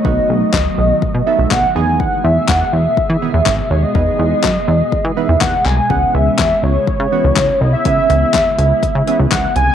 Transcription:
<<
  \new Staff \with { instrumentName = "Soft synth lead" } { \time 4/4 \key cis \minor \tempo 4 = 123 dis''2~ dis''8 e''8 fis''8 gis''8 | fis''8 e''8 fis''8 e''2 cis''16 dis''16~ | dis''2~ dis''8 e''8 fis''8 gis''8 | fis''8 e''8 e''8 cis''2 dis''16 e''16~ |
e''2~ e''8 e''8 fis''8 gis''8 | }
  \new Staff \with { instrumentName = "Synth keys" } { \time 4/4 \key cis \minor <fis b dis' fis'>4 r4. <fis b dis' a'>4 <e b dis' gis'>8~ | <e b dis' gis'>4 r4. <dis e b gis'>4 r8 | <e b dis' gis'>4 r4. <e b dis' b'>4 r8 | <e b cis' gis'>4 r4. <e b cis' fis'>4 r8 |
<e b cis' gis'>4 r4. <e b cis' gis'>4 r8 | }
  \new Staff \with { instrumentName = "Ambient pad" } { \time 4/4 \key cis \minor << { <dis fis b fis'>2.~ <dis fis b fis'>8 <b, b gis'>8~ | <b, b gis'>1~ | <b, b gis'>1 | <cis b e'>1~ |
<cis b e'>1 | } \\ { a2.~ a8 gis8~ | gis1~ | gis1~ | gis1~ |
gis1 | } >> }
  \new Staff \with { instrumentName = "Analog synth bass" } { \clef bass \time 4/4 \key cis \minor b,,8 b,,8 cis,8 b,,8 b,16 b,16 r16 b,,16 b,,8 e,8~ | e,8 e,8 e,8 e,8 e16 e16 r16 e,16 gis,,8 dis,8 | e,8 e,8 fis,8 e,8 e16 e16 r16 e,16 e,8 bis,,8 | cis,8 cis,8 e,8 cis,8 cis16 cis16 r16 cis,16 cis,8 bis,,8 |
cis,8 cis,8 e,8 cis,8 cis16 cis16 r16 cis,16 cis,8 bis,,8 | }
  \new DrumStaff \with { instrumentName = "Drums" } \drummode { \time 4/4 bd4 <hc bd sn>4 bd4 <hc bd sn>4 | bd4 <hc bd sn>4 bd4 <hc bd sn>4 | bd4 <hc bd sn>4 bd4 <hc bd sn>8 hc8 | bd4 <hc bd sn>4 bd4 <hc bd sn>4 |
<hh bd>8 hh8 <hc hh bd sn>8 hh8 <hh bd>8 hh8 <hc hh bd sn>8 hh8 | }
>>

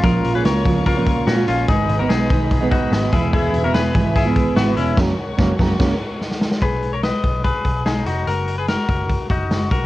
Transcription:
<<
  \new Staff \with { instrumentName = "String section" } { \time 4/4 \key fis \major \tempo 4 = 146 << { <ais' cis'' cis'''>1 | <gis' b' b''>1~ | <gis' b' b''>1 | <ais' cis'' cis'''>1 |
r1 | r1 | } \\ { eis''1 | dis''2.~ dis''8 e''8~ | e''1 | fis''1 |
r1 | r1 | } >> }
  \new Staff \with { instrumentName = "Clean electric guitar" } { \time 4/4 \key fis \major <eis' ais'>8. <gis' b'>16 <ais' cis''>4 <eis' ais'>4 <cis' fis'>8 <cis' eis'>8 | <dis' gis'>8. <fis' ais'>16 <dis' gis'>4. <dis' fis'>4 <e' gis'>8 | <e' gis'>8. <fis' ais'>16 <gis' b'>4 <e' gis'>4 <b fis'>8 <cis' e'>8 | r1 |
<gis' b'>8. <ais' cis''>16 <b' dis''>4 <gis' b'>4 <dis' gis'>8 <dis' fis'>8 | <fis' ais'>8. <gis' b'>16 <fis' ais'>4. <dis' fis'>4 <fis' ais'>8 | }
  \new Staff \with { instrumentName = "Steel-string acoustic guitar" } { \time 4/4 \key fis \major <eis ais cis' eis'>8. <ais cis' eis'>8. <eis ais cis' eis'>8. <ais, eis ais cis' eis'>4 <ais cis' eis'>8. | <dis gis b dis'>8. <gis b dis'>8. <dis gis b dis'>8. <gis, dis gis b dis'>4 <gis b dis'>16 <e gis b e'>8~ | <e gis b e'>8. <gis b e'>8. <e gis b e'>8. <e gis b e'>4 <gis b e'>8. | <cis fis ais cis'>8 r8 <fis ais cis'>8 <cis fis ais cis'>8 <fis, cis fis ais cis'>8 r4. |
r1 | r1 | }
  \new Staff \with { instrumentName = "Picked electric bass" } { \clef bass \time 4/4 \key fis \major ais,,8 ais,,8 cis,8 cis,4. ais,8 ais,,8 | gis,,8 gis,,8 b,,8 b,,4. gis,,8 e,,8~ | e,,8 e,,8 e,,8 gis,,4. gis,,8 e,,8 | fis,,8 r8 fis,,8 fis,,8 fis,,8 r4. |
b,,4~ b,,16 r16 b,,8. r16 b,,8 b,,8 eis,,8 | fis,,4~ fis,,16 r16 fis,,8. r16 fis,,8 fis,,8 b,,8 | }
  \new DrumStaff \with { instrumentName = "Drums" } \drummode { \time 4/4 <hh bd>8 hh8 <hh sn>8 <hh bd>8 <hh bd>8 <hh bd>8 <hh sn>8 hh8 | <hh bd>8 hh8 <hh sn>8 <hh bd>8 <hh bd>8 <hh bd>8 <hh sn>8 <hh bd>8 | <hh bd>8 hh8 <hh sn>8 <hh bd>8 <hh bd sn>8 <hh bd>8 <hh sn>8 hh8 | <cymc bd sn>4 <bd sn>8 <bd sn>8 <cymc bd sn>4 sn16 sn16 sn16 sn16 |
<hh bd>8 hh8 <hh sn>8 <hh bd>8 <hh bd>8 <hh bd>8 <hh sn>8 hh8 | hh8 hh8 <hh sn>8 <hh bd>8 <hh bd>8 <hh bd>8 <hh sn>8 <hh bd>8 | }
>>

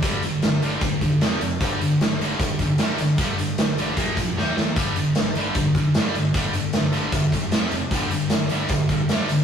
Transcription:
<<
  \new Staff \with { instrumentName = "Distorted electric guitar" } { \clef bass \time 4/4 \key g \minor \tempo 4 = 152 <g, d g>8 <g, d>8 <g, d>8 <g, d g>8 <g, d>8 <g, d>8 <f, c f>8 <f, c>8 | <g, d g>8 <g, d>8 <g, d>8 <g, d g>8 <g, d>8 <g, d>8 <g, d g>8 <g, d>8 | <g, d g>8 <g, d>8 <g, d>8 <g, d g>8 <bes, f bes>8 <bes, f>8 <ees bes ees'>8 <ees bes>8 | <g, d g>8 <g, d>8 <g, d>8 <g, d g>8 <g, d>8 <g, d>8 <g, d g>8 <g, d>8 |
<g, d g>8 <g, d>8 <g, d>8 <g, d g>8 <g, d>8 <g, d>8 <f, c f>8 <f, c>8 | <g, d g>8 <g, d>8 <g, d>8 <g, d g>8 <g, d>8 <g, d>8 <g, d g>8 <g, d>8 | }
  \new Staff \with { instrumentName = "Picked electric bass" } { \clef bass \time 4/4 \key g \minor g,,8 g,,8 g,,8 g,,8 g,,8 ees,8 f,,8 f,,8 | g,,8 g,,8 g,,8 g,,8 g,,8 g,,8 g,8 g,,8 | g,,8 g,,8 g,,8 a,,8 bes,,8 bes,,8 ees,8 a,8 | g,,8 g,,8 g,,8 g,,8 g,,8 g,,8 g,8 g,,8 |
g,,8 g,,8 g,,8 g,,8 g,,8 g,,8 f,,8 f,,8 | g,,8 g,,8 g,,8 g,,8 g,,8 g,,8 g,8 g,,8 | }
  \new DrumStaff \with { instrumentName = "Drums" } \drummode { \time 4/4 <hh bd>8 hh8 <hh sn>8 hh8 <hh bd>8 <hh bd>8 <hh sn>8 hh8 | <hh bd>8 hh8 <hh sn>8 hh8 <hh bd>8 <hh bd>8 <hh sn>8 hh8 | <hh bd>8 hh8 <hh sn>8 hh8 <hh bd>8 <hh bd>8 sn8 sn8 | <hh bd>8 hh8 <hh sn>8 hh8 <hh bd>8 <hh bd>8 <hh sn>8 hh8 |
<hh bd>8 hh8 <hh sn>8 hh8 <hh bd>8 <hh bd>8 <hh sn>8 hh8 | <hh bd>8 hh8 <hh sn>8 hh8 <hh bd>8 <hh bd>8 <hh sn>8 hh8 | }
>>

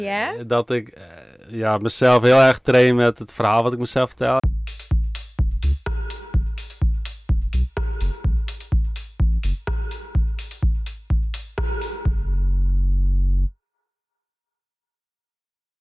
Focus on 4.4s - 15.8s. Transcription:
<<
  \new Staff \with { instrumentName = "Sub bass" } { \clef bass \time 4/4 \key fis \minor \tempo 4 = 126 fis,,8 r4. e,,8 cis,8 r4 | fis,,8 r4. e,,8 b,,8 r8 fis,,8 | b,,8 r4. a,,8 fis,,8 r4 | r1 |
fis,,2. r4 | r1 | }
  \new DrumStaff \with { instrumentName = "Drums" } \drummode { \time 4/4 bd8 hho16 hho16 bd8 hho8 bd8 hho8 <bd ss>8 hho8 | bd8 hho16 hho16 bd8 hho8 bd8 hho8 <bd ss>8 hho8 | bd8 hho16 hho16 bd8 hho8 bd8 hho8 <bd ss>8 hho8 | bd8 hho16 hho16 bd8 hho8 bd8 hho8 <bd ss>8 hho8 |
bd4 r4 r4 r4 | r4 r4 r4 r4 | }
>>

